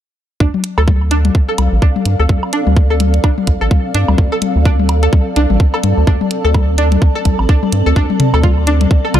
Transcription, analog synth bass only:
0.40 D2
0.78 D2
1.59 C2
1.72 A1
2.06 G2
2.20 D2
2.29 D2
2.67 D2
3.47 C2
3.61 A1
3.95 G2
4.09 D2
4.18 D2
4.56 D2
5.36 C2
5.50 A1
5.84 G2
5.97 D2
6.07 D2
6.45 D2
7.25 C2
7.39 A1
7.73 G2
7.86 D2
7.96 D2
8.34 D2
9.14 C2

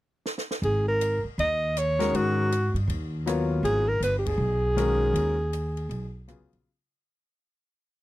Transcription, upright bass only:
0.62 G#1
1.24 muted upright bass stroke
1.38 D#2
2.13 G#2
2.74 G2
2.87 D#2
3.63 G#1
4.00 G1
4.38 B1
5.14 D#2
5.89 B1
6.40 C#2
6.53 A#1

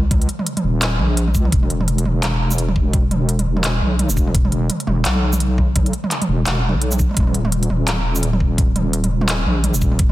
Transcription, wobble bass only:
Already playing: C#2
0.64 D#1
0.99 A#1
1.35 C#2
1.52 E1
2.05 E1
3.46 E1
3.82 B1
4.10 E1
4.87 E1
5.05 B1
6.29 E1
6.46 E1
6.74 B1
7.17 D#1
7.70 D#1
9.11 D#1
9.46 A#1
9.74 D#1

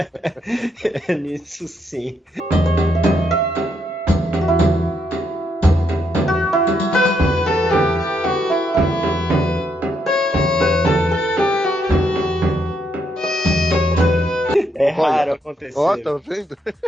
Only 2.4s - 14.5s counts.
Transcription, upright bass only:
2.53 E2
4.07 E2
5.63 E2
7.20 E2
8.78 E2
10.35 E2
11.89 E2
13.46 E2

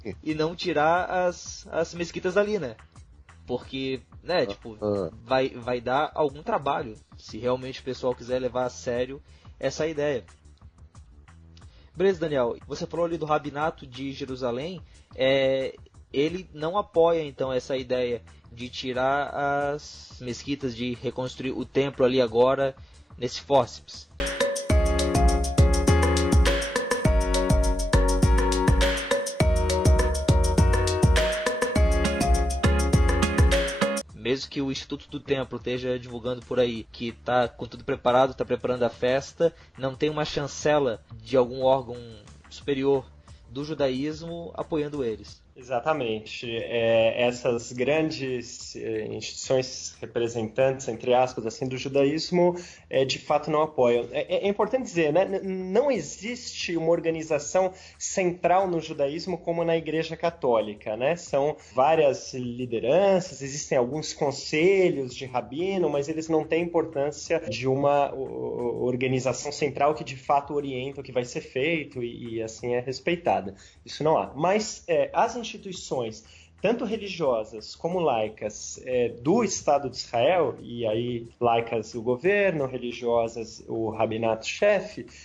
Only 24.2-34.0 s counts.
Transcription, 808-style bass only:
24.70 C#2
25.15 C2
25.58 C#2
25.88 D#2
26.33 C#2
27.05 F#1
27.50 F1
27.93 F#1
28.23 G#1
28.68 F#1
29.40 D#2
29.85 C#2
30.29 D#2
30.58 F2
31.03 D#2
31.76 C#2
32.21 C2
32.64 C#2
32.93 D#2
33.38 C#2

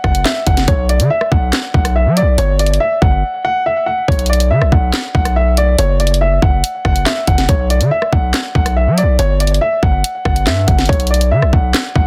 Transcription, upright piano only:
0.04 F#5
0.25 E5
0.47 F#5
0.68 C#5
0.89 D5
1.10 E5
1.32 F#5
1.75 F#5
1.96 E5
2.17 D5
2.38 C#5
2.59 D5
2.80 E5
3.02 F#5
3.45 F#5
3.66 E5
3.86 F#5
4.08 C#5
4.30 D5
4.50 E5
4.72 F#5
5.15 F#5
5.36 E5
5.58 D5
5.79 C#5
6.00 D5
6.21 E5
6.42 F#5
6.85 F#5
7.06 E5
7.28 F#5
7.49 C#5
7.70 D5
7.91 E5
8.12 F#5
8.55 F#5
8.76 E5
8.98 D5
9.19 C#5
9.40 D5
9.61 E5
9.83 F#5
10.25 F#5
10.47 E5
10.67 F#5
10.89 C#5
11.10 D5
11.31 E5
11.53 F#5
11.96 F#5

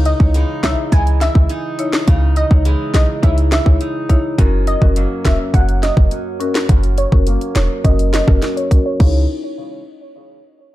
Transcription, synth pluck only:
0.06 D#5
0.64 E5
0.93 G#5
1.22 E5
2.37 D#5
2.95 D#5
3.23 E5
3.53 E5
4.68 D#5
5.25 E5
5.54 F#5
5.83 D#5
6.98 C#5
7.56 C#5
7.85 D#5
8.14 D#5
8.57 C#5
8.86 C#5
9.00 C#5

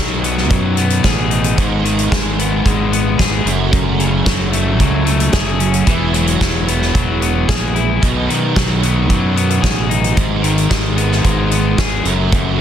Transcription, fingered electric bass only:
Already playing: B1
0.50 F#2
1.04 A1
1.58 G#1
2.12 G#1
2.66 G#1
3.20 G#1
3.45 F#1
4.26 F#1
4.80 C#2
5.33 F#1
5.87 E1
6.95 E1
7.49 A#1
8.03 B1
8.57 B1
9.10 F#2
9.63 A1
10.71 G#1
11.25 G#1
12.05 F#1

